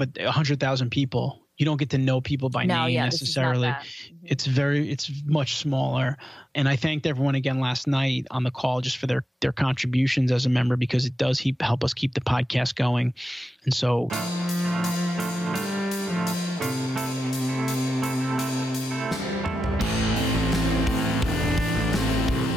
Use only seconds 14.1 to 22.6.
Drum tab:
CC |----------------|----------------|x---------------|
HH |x-x-x-x-x-x-x-x-|x-x-x-x-x-x-----|--o-o-o-o-o-o-o-|
SD |----------------|------------o---|----o-------o---|
T2 |----------------|--------------o-|----------------|
FT |----------------|---------------o|----------------|
BD |----------------|----------------|o-----o-o-o---o-|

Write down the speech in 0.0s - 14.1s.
but hundred thousand people, you don't get to know people by no, name yeah, necessarily. Mm-hmm. It's very it's much smaller. And I thanked everyone again last night on the call just for their their contributions as a member because it does he, help us keep the podcast going. And so